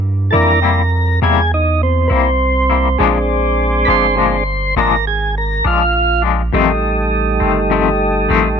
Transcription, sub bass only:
Already playing: G2
0.34 F2
1.22 E2
2.10 C2
3.00 A#1
3.88 G1
4.76 G#1
5.65 A#1
6.54 A1
7.41 G1
8.30 A1

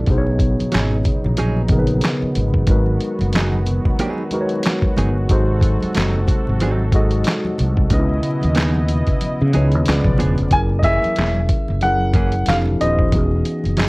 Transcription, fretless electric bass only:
0.08 B1
0.61 muted fretless electric bass stroke
0.74 G#1
1.26 A#1
2.23 muted fretless electric bass stroke
2.37 G#1
2.69 G#1
3.21 F#1
4.99 G1
5.31 G#1
5.84 muted fretless electric bass stroke
5.97 F#1
6.49 G#1
7.60 C2
7.91 C#2
8.44 D#2
9.41 C#3
9.56 C#2
9.75 D#2
9.88 C#2
10.05 B1
10.21 E1
10.40 F1
10.52 F#1
11.05 muted fretless electric bass stroke
11.18 E1
11.70 F#1
12.48 F1
12.81 D#1
13.13 E1
13.65 F#1

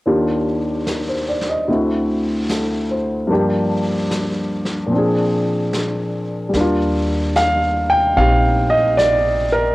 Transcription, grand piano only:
0.06 D#2 D#3 D4 F4 G4
0.88 A#4
1.09 C5
1.29 D5
1.50 D#5
1.68 D2 D3 C4 E4
1.72 F#4
2.52 A4
2.91 C5
3.27 G2 F3 A#3 D4
3.33 G4
4.87 A#2 F3
4.92 C4 D4
4.98 G#4
6.49 G3 A#3
6.56 D4
6.61 F4
7.36 F5
7.90 G5
8.17 C4 D#4 G4 F5
8.70 D#5
8.97 D5
9.52 A#4

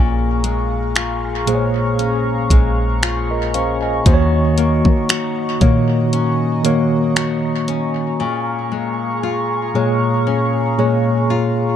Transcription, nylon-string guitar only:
Already playing: A#2 A#3 C#4
0.44 G#3
0.96 F4
1.47 G#3
1.99 C#4
2.51 G#3
3.03 F4
3.54 C#4
4.06 D#3
4.58 A#3
5.10 F#4
5.61 A#3
6.13 C#4
6.65 A#3
7.16 F#4
7.68 C#4
8.20 A#2
8.72 G#3
9.23 F4
9.75 G#3
10.27 C#4
10.79 G#3
11.30 F4

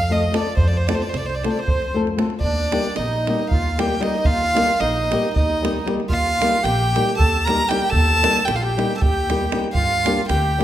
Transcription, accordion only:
0.11 D#5
0.34 D5
0.57 C5
0.67 D5
0.77 C5
0.87 D5
0.95 C5
1.02 D5
1.10 C5
1.17 D5
1.28 C5
1.36 D5
1.45 C5
1.54 D5
1.61 C5
2.43 D4
2.98 D#4
3.52 F4
3.80 G4
4.03 D#4
4.25 F4
4.81 D#4
5.36 D#4
6.08 F4
6.63 G4
7.17 A4
7.45 A#4
7.68 G4
7.90 A4
8.46 G4
8.56 F4
8.62 G4
8.96 A4
9.01 G4
9.75 F4
10.30 G4

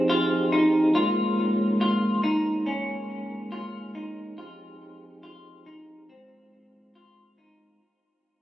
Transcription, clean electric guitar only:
0.10 F4
0.52 D#4
0.95 F4
1.81 F4
2.23 D#4
2.66 C#4
3.52 F4
3.95 D#4
4.38 F4
5.23 F4
5.66 D#4
6.09 C4
6.95 F4
7.38 D#4

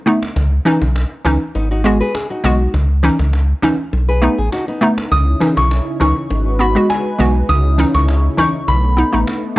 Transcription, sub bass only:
0.36 C#2
0.82 B1
1.25 C#2
1.55 G#1
2.44 B1
2.74 C#2
3.19 C#2
3.93 B1
4.38 A1
5.12 C#2
5.57 B1
6.01 C#2
6.30 G#1
7.19 B1
7.49 C#2
7.95 C#2
8.68 B1
9.13 A1

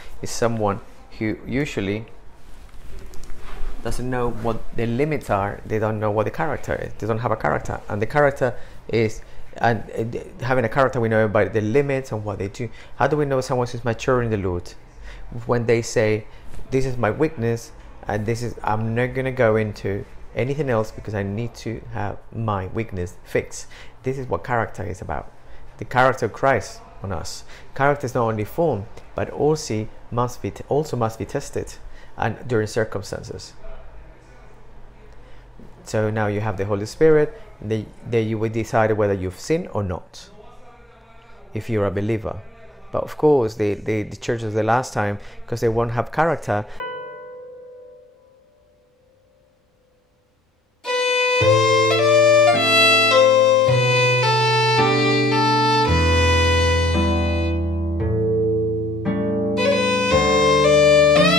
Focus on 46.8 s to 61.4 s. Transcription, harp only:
Already playing: B4
51.40 A2
52.53 A3 C4 G4
53.67 B2
54.77 A3 B3 D4
55.87 E2
56.94 G3 B3 E4
58.00 A2
59.05 G3 A3 C#4
60.11 D2
61.15 F3 C4 D4

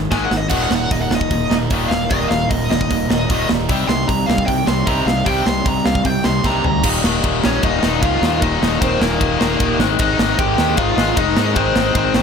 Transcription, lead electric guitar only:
0.12 G#5
0.24 F#5
0.37 D#5
0.49 F#5
0.63 F#5
0.76 F#5
0.92 D#5
1.02 F#5
1.15 D#5
1.89 F5
2.10 D#5
2.29 F5
2.49 D#5
2.70 D#5
3.89 C6
4.08 A#5
4.26 F5
4.46 G5
4.67 C6
4.87 A#5
5.06 F5
5.26 G5
5.46 C6
5.67 A#5
5.86 F5
6.06 G5
6.25 C6
6.46 A#5
6.66 A#5
7.44 C#4 C#5
7.63 D#4 D#5
8.01 F4 F5
8.42 D#4 D#5
8.81 C4 C5
9.00 A#3 A#4
10.00 D#4 D#5
10.19 D#4 D#5
10.38 G4 G5
10.77 F4 F5
11.17 D#4 D#5
11.56 C4 C5
11.95 C4 C5

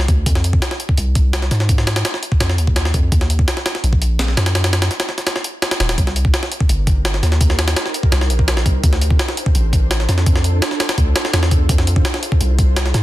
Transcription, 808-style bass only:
0.08 D2
0.26 F2
0.98 C2
1.51 G#2
2.41 F2
2.58 D#2
2.94 F2
3.12 D#2
3.84 A#1
4.37 F#2
5.80 D#1
5.98 C2
6.69 G1
7.23 D#2
8.12 C2
8.30 A#1
8.66 C2
8.83 D2
9.55 A1
10.09 F2
10.98 D2
11.33 E2
11.69 F2
12.41 C2
12.94 G#2

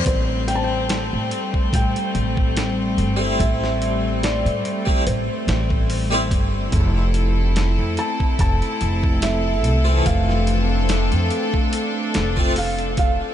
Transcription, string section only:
Already playing: C4
0.06 G3 A3
6.73 A3 C4 E4 A4
10.06 D4

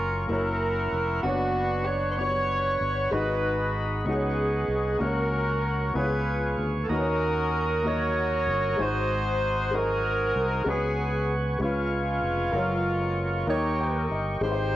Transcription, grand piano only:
Already playing: F#3 A#3 F4 C#5
0.28 A#3 E4 F#4 C#5
1.23 B3 D4 F#4 C#5
2.18 B3 D4 F#4 C#5
3.11 G#2 G#3 D#4 F#4 B4
4.04 B3 C#4 D#4 F#4
4.09 B4
4.15 C#5
4.99 C#3 A#3 C#4 F#4 C#5
5.94 C#3 B3 E4 G#4 C#5
6.01 F4
6.88 D#3 A#3 D#4 F#4
6.93 B4
6.99 C#5
7.82 A#3 D#4 F#4
7.87 D#5
8.77 G#2 G#3 D#4 F#4
8.81 C5
9.71 G#3 D#4 F#4
9.75 C5
10.64 C#3 G#3 C#4 F#4 B4
11.58 C#3 G#3 C#4 F4
11.63 B4
12.52 F#3 F4 A#4 C#5
13.47 D#3 D#4 G4 A#4 C#5
13.81 G5
14.11 D#5
14.41 G#2 G#3 D#4 G4
14.45 B4
14.52 C5

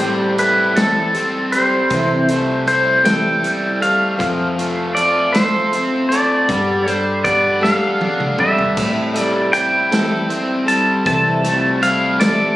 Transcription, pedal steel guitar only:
Already playing: C5
0.39 B4
0.76 A4
1.52 C5
2.68 C5
3.05 G5
3.82 F5
4.95 D5
5.33 C5
6.09 D5
6.91 C5
7.24 D5
7.63 F5
8.40 E5
9.21 D5
9.53 G5
10.68 A5
11.07 A5
11.83 F5
12.20 D5

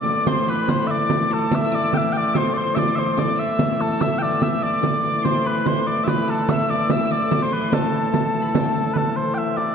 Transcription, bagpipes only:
Already playing: D5
0.28 C5
0.49 B4
0.69 C5
0.87 D5 E5
1.33 A4
1.55 E5
1.75 D5
1.94 E5 G5
2.13 G5
2.17 D5
2.34 C5 E5
2.54 C5 D5
2.75 D5 E5
2.95 C5 E5
3.19 D5
3.39 E5
3.81 A4
4.01 E5
4.19 D5 G5
4.42 E5
4.63 D5
5.25 C5
5.46 B4
5.67 C5
5.87 D5
6.04 B4 E5
6.30 A4
6.49 E5
6.70 D5
6.91 E5
7.12 D5
7.43 C5
7.52 B4
7.74 A4
8.93 A4 B4
9.16 C5
9.34 E5 G5
9.57 D5

